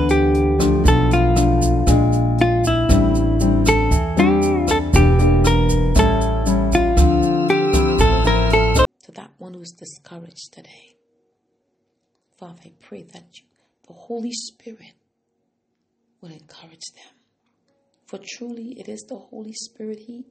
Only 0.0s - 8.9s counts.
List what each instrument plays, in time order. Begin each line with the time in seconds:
Already playing: upright bass D2, nylon-string guitar D3 E3 B3 D4
0.09 hollow-body jazz guitar G4, closed hi-hat, shaker
0.34 closed hi-hat
0.58 nylon-string guitar F3 A3 D4, kick, cross-stick, closed hi-hat, shaker
0.84 upright bass B1, nylon-string guitar B2, kick, closed hi-hat, shaker
0.88 hollow-body jazz guitar A4
1.11 hollow-body jazz guitar F4, closed hi-hat, shaker
1.36 nylon-string guitar F3 A3 D4, cross-stick, closed hi-hat, shaker
1.62 kick, closed hi-hat, shaker
1.87 upright bass A#1, nylon-string guitar A#2 G#3 D4, kick, cross-stick, closed hi-hat, shaker
2.12 closed hi-hat, shaker
2.38 hollow-body jazz guitar F4, closed hi-hat
2.64 hollow-body jazz guitar E4, kick, closed hi-hat, shaker
2.89 upright bass A1, nylon-string guitar A2 G3 C4 D4, kick, cross-stick, closed hi-hat, shaker
3.15 closed hi-hat, shaker
3.40 nylon-string guitar G3 C4 D4, closed hi-hat, shaker
3.66 hollow-body jazz guitar A4, kick, cross-stick, closed hi-hat, shaker
3.91 upright bass E2, nylon-string guitar E3, kick, closed hi-hat, shaker
4.16 nylon-string guitar G3 C4 D4, hollow-body jazz guitar G4, closed hi-hat, shaker
4.42 closed hi-hat, shaker
4.68 hollow-body jazz guitar A4, kick, cross-stick, closed hi-hat, shaker
4.93 upright bass E1, nylon-string guitar E3 A#3 D4 G4, hollow-body jazz guitar G4, kick, closed hi-hat, shaker
5.19 nylon-string guitar A#3 D4 G4, closed hi-hat, shaker
5.44 hollow-body jazz guitar A#4, cross-stick, closed hi-hat, shaker
5.70 kick, closed hi-hat, shaker
5.95 upright bass A1, nylon-string guitar A2 G3 C#4 E4, kick, cross-stick, closed hi-hat, shaker
5.99 hollow-body jazz guitar A4
6.21 closed hi-hat, shaker
6.46 nylon-string guitar G3 C#4 E4, closed hi-hat, shaker
6.72 hollow-body jazz guitar F4, kick, closed hi-hat, shaker
6.96 upright bass D2, nylon-string guitar D3 F3 C4, string section C5 E6 F6, kick, cross-stick, closed hi-hat, shaker
7.22 closed hi-hat, shaker
7.48 hollow-body jazz guitar G4, closed hi-hat
7.73 nylon-string guitar F3 C4 E4, kick, cross-stick, shaker
7.99 upright bass A1, nylon-string guitar A2, hollow-body jazz guitar A4, kick, closed hi-hat, shaker
8.24 nylon-string guitar F3 C4 E4, hollow-body jazz guitar A#4, closed hi-hat, shaker
8.50 hollow-body jazz guitar A4, closed hi-hat
8.75 nylon-string guitar C4 D#4 A4, kick, cross-stick, shaker
8.79 hollow-body jazz guitar C5